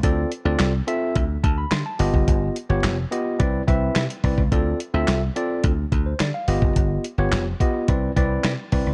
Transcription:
<<
  \new Staff \with { instrumentName = "Tine electric piano" } { \time 4/4 \key d \dorian \tempo 4 = 107 << { r2 r8 a''16 b''16 c'''16 a''8 r16 | r1 | r2 r8. c''16 d''16 f''8 r16 | r1 | } \\ { <c' f' a' d''>8 r16 <c' f' a' d''>8 r16 <c' f' a' e''>8. r4 r16 <b f' g' dis''>8~ | <b f' g' dis''>8 r16 <b f' g' cis''>8 r16 <b f' g' dis''>8 <c' e' b' d''>8 <c' e' b' e''>8. r16 <c' e' b' d''>16 r16 | <c' f' a' d''>8 r16 <c' f' a' e''>8 r16 <c' f' a' d''>8. r4 r16 <b f' g' dis''>8~ | <b f' g' dis''>8 r16 <b f' g' cis''>8 r16 <b f' g' dis''>8 <c' e' b' d''>8 <c' e' b' d''>8. r16 <c' e' b' d''>16 r16 | } >> }
  \new Staff \with { instrumentName = "Slap bass" } { \clef bass \time 4/4 \key d \dorian d,8 r16 d,16 c,8 r8 d,8 d,8 d16 r16 g,,16 fis,,16 | g,,8 r16 g,,16 f,,8 r8 c,8 c,8 c16 r16 c,16 cis,16 | d,8 r16 d,16 c,8 r8 d,8 d,8 d16 r16 g,,16 fis,,16 | g,,8 r16 g,,16 f,,8 r8 c,8 c,8 c16 r16 c,16 cis,16 | }
  \new DrumStaff \with { instrumentName = "Drums" } \drummode { \time 4/4 <hh bd>8 hh8 <hc hh sn>8 hh8 <hh bd>8 <hh bd>8 <hc hh sn>8 hho16 bd16 | <hh bd>8 hh8 <hc hh sn>8 hh8 <hh bd>8 <hh bd>8 <hc hh sn>16 hh16 <hho bd>16 bd16 | <hh bd>8 hh8 <hc hh sn>8 hh8 <hh bd>8 <hh bd>8 <hc hh sn>8 hho16 bd16 | <hh bd>8 hh8 <hc hh sn>8 <hh bd>8 <hh bd>8 <hh bd>8 <hc hh sn>8 <hho bd>8 | }
>>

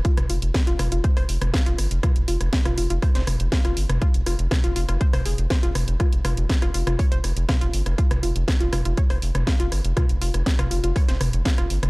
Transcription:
<<
  \new Staff \with { instrumentName = "Synth arpeggio sound" } { \time 4/4 \key c \phrygian \tempo 4 = 121 f'16 r16 f'16 r8 f'16 f'16 f'16 c''16 c''16 r8 f''16 f'16 r8 | f'16 r16 f'16 r8 f'16 f'16 f'16 c''16 c''16 r8 f''16 f'16 r8 | f'16 r16 f'16 r8 f'16 f'16 f'16 c''16 c''16 aes'16 r16 c''16 f'16 r8 | f'16 r16 f'16 r8 f'16 f'16 f'16 des''16 c''16 r8 f''16 f'16 r8 |
f'16 r16 f'16 r8 f'16 f'16 f'16 des''16 c''16 r8 f''16 f'16 r8 | f'16 r16 f'16 r8 f'16 f'16 f'16 des''16 c''16 r8 f''16 f'16 r8 | }
  \new Staff \with { instrumentName = "Analog synth bass" } { \clef bass \time 4/4 \key c \phrygian r16 f,,16 f,,16 f,,16 r16 f,,16 f,,16 f,,16 r16 f,,16 f,,16 f,,16 r16 f,,16 g,,16 f,,16 | r16 f,,16 f,,16 f,,16 r16 f,,16 f,,16 f,,16 r16 f,,16 f,,16 f,,16 r16 f,,16 g,,16 f,,16 | r16 f,,16 f,,16 f,,16 r16 f,,16 f,,16 f,,16 r16 f,,16 f,,16 f,,16 r16 f,,16 f,,16 f,,16 | r16 f,,16 f,,16 f,,16 r16 f,,16 f,,16 f,,16 r16 f,,16 f,,16 f,,16 r16 f,,16 g,,16 f,,16 |
r16 f,,16 f,,16 f,,16 r16 f,,16 f,,16 f,,16 r16 f,,16 f,,16 f,,16 r16 f,,16 g,,16 f,,16 | r16 f,,16 f,,16 f,,16 r16 f,,16 f,,16 f,,16 r16 f,,16 f,,16 f,,16 r16 f,,16 g,,16 f,,16 | }
  \new DrumStaff \with { instrumentName = "Drums" } \drummode { \time 4/4 <hh bd>16 <hh ss toml>16 hho16 hh16 <hh bd ss sn>16 hh16 <hho ss toml>16 hh16 <hh bd>16 <hho ss>16 hho16 <hh ss toml>16 <hh bd sn>16 hh16 <hho ss>16 hh16 | <hh bd ss toml>16 hh16 hho16 <hh ss>16 <hh bd sn>16 <hh ss toml>16 hho16 hh16 <hho bd ss>16 <hh sn>16 <hho ss toml>16 hh16 <hh bd sn>16 <hh ss>16 hho16 <hh ss toml>16 | <hh bd>16 hh16 <hho ss>16 hh16 <hh bd ss sn toml>16 hh16 hho16 <hh ss>16 <hh bd>16 <hho ss toml>16 hho16 hh16 <hh bd ss sn>16 hh16 <hho ss toml>16 hh16 | <hh bd ss>16 hh16 <hho ss toml>16 hh16 <hh bd sn>16 <hh ss>16 hho16 <hh ss toml>16 <hho bd>16 hh16 <hho ss>16 hh16 <hh bd ss sn toml>16 hh16 hho16 <hh ss>16 |
<hh bd>16 <hh ss toml>16 hho16 hh16 <hh bd ss sn>16 hh16 <hho ss toml>16 hh16 <hh bd>16 <hho ss>16 hho16 <hh ss toml>16 <hh bd sn>16 hh16 <hho ss>16 hh16 | <hh bd ss toml>16 hh16 hho16 <hh ss>16 <hh bd sn>16 <hh ss toml>16 hho16 hh16 <hho bd ss>16 <hh sn>16 <hho ss toml>16 hh16 <hh bd sn>16 <hh ss>16 hho16 <hh ss toml>16 | }
>>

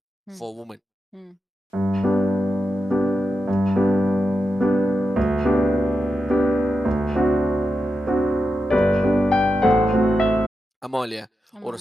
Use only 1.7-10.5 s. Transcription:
\new Staff \with { instrumentName = "Grand piano" } { \time 6/8 \key g \major \tempo 4. = 70 << { r2. | r2. | r2. | r2. |
<g' b' d''>4 g''8 <a' c'' fis''>4 e''8 | } \\ { g,8 <b d' g'>4. <b d' g'>4 | g,8 <b d' g'>4. <b d' g'>4 | d,8 <b d' g'>4. <b d' g'>4 | d,8 <c' d' fis'>4. <c' d' fis'>4 |
g,,8 <b d' g'>4 a,,8 <a c' fis'>4 | } >> }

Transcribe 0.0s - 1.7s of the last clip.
ம். for women. ம்.